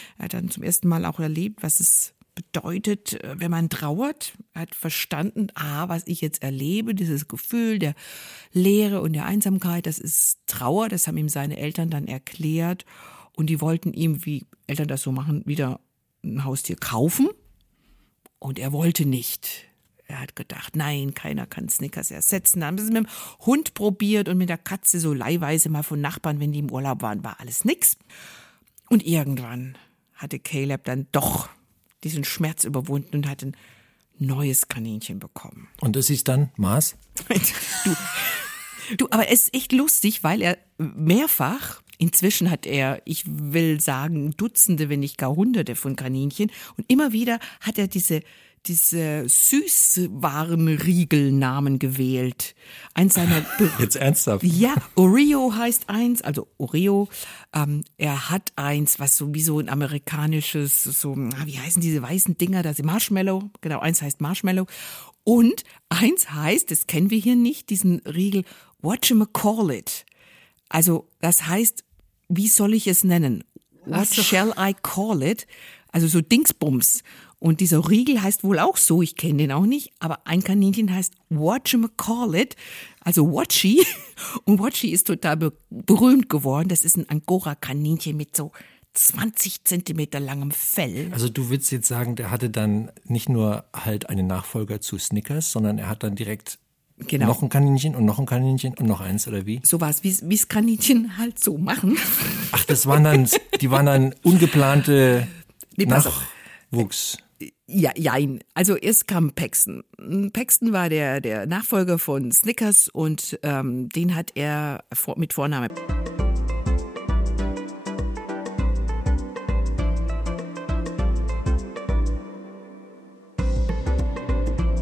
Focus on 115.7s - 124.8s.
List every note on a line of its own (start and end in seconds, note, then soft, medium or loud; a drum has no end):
115.70 115.86 F3 medium
115.70 115.86 D4 medium
115.70 115.86 E4 medium
115.70 115.86 C5 medium
115.76 115.84 C5 medium
115.76 shaker soft
115.89 116.17 F3 medium
115.89 116.17 D4 medium
115.89 116.17 E4 medium
115.89 116.17 C5 medium
115.89 115.99 E5 medium
115.89 kick medium
115.89 shaker soft
116.06 cross-stick loud
116.06 shaker medium
116.19 116.61 A1 loud
116.19 116.41 G3 medium
116.19 116.41 C4 medium
116.19 116.41 F4 medium
116.19 116.41 A4 loud
116.19 116.29 D5 medium
116.19 kick loud
116.19 shaker medium
116.36 shaker soft
116.48 116.59 C5 medium
116.48 shaker medium
116.66 116.77 C2 medium
116.66 116.86 G3 medium
116.66 116.86 C4 medium
116.66 116.86 F4 medium
116.66 116.86 A4 medium
116.66 116.74 C5 medium
116.66 kick medium
116.66 shaker medium
116.78 shaker medium
116.96 117.04 D5 medium
116.96 cross-stick medium
116.96 shaker soft
117.09 117.50 A1 loud
117.09 117.31 G3 medium
117.09 117.31 D4 medium
117.09 117.31 E4 medium
117.09 117.32 B4 medium
117.09 117.19 D5 medium
117.09 kick medium
117.09 shaker medium
117.26 shaker medium
117.38 117.61 G3 medium
117.38 117.61 D4 medium
117.38 117.61 E4 medium
117.38 117.61 B4 loud
117.38 shaker medium
117.56 117.64 B4 medium
117.56 shaker medium
117.68 shaker soft
117.86 118.26 G3 medium
117.86 118.26 D4 medium
117.86 118.26 E4 medium
117.86 118.26 B4 medium
117.86 117.94 B4 medium
117.86 shaker loud
117.98 kick medium
117.98 cross-stick medium
117.98 shaker medium
118.15 118.24 A4 medium
118.15 shaker medium
118.28 118.57 G3 medium
118.28 118.57 D4 medium
118.28 118.57 E4 medium
118.28 118.39 G4 medium
118.28 118.57 B4 medium
118.28 shaker soft
118.46 cross-stick loud
118.46 shaker medium
118.58 119.00 A1 loud
118.58 118.81 G3 medium
118.58 118.81 C4 medium
118.58 118.81 D4 medium
118.58 118.81 B4 loud
118.58 118.69 C5 medium
118.58 kick loud
118.58 shaker medium
118.75 shaker soft
118.88 118.99 A4 medium
118.88 shaker medium
119.06 119.17 C2 medium
119.06 119.26 G3 medium
119.06 119.26 C4 medium
119.06 119.26 D4 medium
119.06 119.14 A4 medium
119.06 119.26 B4 medium
119.06 kick medium
119.06 shaker medium
119.18 shaker medium
119.36 119.44 C5 medium
119.36 cross-stick medium
119.36 shaker soft
119.48 119.75 A1 medium
119.48 119.71 G3 medium
119.48 119.71 C4 medium
119.48 119.71 D4 medium
119.48 119.71 B4 medium
119.48 119.59 C5 medium
119.48 kick loud
119.48 cross-stick medium
119.48 shaker medium
119.66 shaker medium
119.78 120.31 A1 loud
119.78 120.01 F3 medium
119.78 120.01 D4 medium
119.78 120.01 E4 medium
119.78 120.01 C5 loud
119.78 119.89 D5 medium
119.78 kick medium
119.78 shaker medium
119.96 shaker medium
120.08 120.19 E5 medium
120.08 shaker soft
120.26 120.66 F3 medium
120.26 120.66 D4 medium
120.26 120.66 E4 medium
120.26 120.66 C5 medium
120.26 120.34 D5 medium
120.26 shaker loud
120.38 cross-stick medium
120.38 shaker medium
120.56 120.64 C5 medium
120.56 shaker medium
120.68 120.97 F3 medium
120.68 120.97 D4 medium
120.68 120.97 E4 medium
120.68 120.97 C5 medium
120.68 120.79 E5 medium
120.68 kick medium
120.68 shaker soft
120.86 cross-stick loud
120.86 shaker medium
120.98 121.40 A1 loud
120.98 121.21 G3 medium
120.98 121.21 C4 medium
120.98 121.21 F4 medium
120.98 121.21 A4 loud
120.98 121.09 D5 medium
120.98 kick loud
120.98 shaker medium
121.15 shaker medium
121.28 121.39 C5 medium
121.28 shaker medium
121.46 121.57 C2 medium
121.46 121.66 G3 medium
121.46 121.66 C4 medium
121.46 121.66 F4 medium
121.46 121.66 A4 medium
121.46 121.54 C5 medium
121.46 kick medium
121.46 shaker medium
121.58 shaker medium
121.76 121.84 D5 medium
121.76 cross-stick medium
121.76 shaker soft
121.89 122.15 A1 loud
121.89 122.11 G3 medium
121.89 122.11 D4 medium
121.89 122.11 E4 medium
121.89 122.11 B4 medium
121.89 121.99 D5 medium
121.89 kick loud
121.89 cross-stick medium
121.89 shaker medium
122.06 shaker medium
123.38 123.80 A1 loud
123.38 124.58 B2 medium
123.38 124.58 C3 medium
123.38 123.61 G3 medium
123.38 124.58 G3 medium
123.38 123.61 C4 medium
123.38 123.61 D4 medium
123.38 124.58 D4 medium
123.38 123.61 B4 loud
123.38 123.65 C5 loud
123.38 123.49 C5 medium
123.38 kick loud
123.38 crash medium
123.38 low conga medium
123.38 shaker medium
123.56 kick medium
123.56 shaker soft
123.69 123.79 A4 medium
123.69 cross-stick medium
123.69 low bongo medium
123.69 low conga medium
123.86 123.97 C2 medium
123.86 124.06 G3 medium
123.86 124.06 C4 medium
123.86 124.06 D4 medium
123.86 123.94 A4 medium
123.86 124.06 B4 medium
123.86 123.97 D5 medium
123.86 low bongo medium
123.86 shaker medium
123.98 kick loud
123.98 high bongo medium
123.98 shaker medium
124.16 124.24 C5 medium
124.16 cross-stick medium
124.16 shaker soft
124.29 124.55 A1 medium
124.29 124.51 G3 medium
124.29 124.51 C4 medium
124.29 124.51 D4 medium
124.29 124.51 B4 medium
124.29 124.44 C5 medium
124.29 124.39 C5 medium
124.29 cross-stick medium
124.29 shaker medium
124.46 high bongo soft
124.46 low bongo medium
124.46 shaker soft
124.58 124.81 A1 loud
124.58 124.81 D3 medium
124.58 124.81 F3 loud
124.58 124.81 F3 medium
124.58 124.81 C4 medium
124.58 124.81 D4 medium
124.58 124.81 E4 medium
124.58 124.81 C5 loud
124.58 124.69 D5 medium
124.58 kick loud
124.58 low conga medium
124.58 shaker medium
124.77 shaker medium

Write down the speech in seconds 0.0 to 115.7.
Er hat dann zum ersten Mal auch erlebt, was es bedeutet, äh, wenn man trauert. Er hat verstanden, ah, was ich jetzt erlebe, dieses Gefühl der Leere und der Einsamkeit, das ist Trauer. Das haben ihm seine Eltern dann erklärt. Und die wollten ihm, wie Eltern das so machen, wieder ein Haustier kaufen. Und er wollte nicht. Er hat gedacht, nein, keiner kann Snickers ersetzen. Dann haben sie es mit dem Hund probiert und mit der Katze so leihweise mal von Nachbarn, wenn die im Urlaub waren, war alles nix. Und irgendwann hatte Caleb dann doch diesen Schmerz überwunden und hat ein neues Kaninchen bekommen. Und das ist dann Mars? du, du, aber es ist echt lustig, weil er mehrfach Inzwischen hat er, ich will sagen, Dutzende, wenn nicht gar Hunderte von Kaninchen. Und immer wieder hat er diese diese Süßwarenriegelnamen gewählt. Eins seiner Jetzt ernsthaft? Ja, Oreo heißt eins, also Oreo. Ähm, er hat eins, was so wie so ein amerikanisches, so, wie heißen diese weißen Dinger, das ist Marshmallow. Genau, eins heißt Marshmallow. Und eins heißt, das kennen wir hier nicht, diesen Riegel, whatchamacallit. Also, das heißt, wie soll ich es nennen? What so. shall I call it? Also so Dingsbums. Und dieser Riegel heißt wohl auch so, ich kenne den auch nicht, aber ein Kaninchen heißt Whatchamacallit, also Watchy. Und Watchy ist total be berühmt geworden. Das ist ein Angora-Kaninchen mit so 20 Zentimeter langem Fell. Also du willst jetzt sagen, der hatte dann nicht nur halt einen Nachfolger zu Snickers, sondern er hat dann direkt Genau. noch ein Kaninchen und noch ein Kaninchen und noch eins oder wie? So was, wie es Kaninchen halt so machen. Ach, das waren dann, die waren dann ungeplante Nee. Nachwuchs. Ja, jein. Also erst kam Paxton. Paxton war der, der Nachfolger von Snickers und ähm, den hat er vor, mit Vorname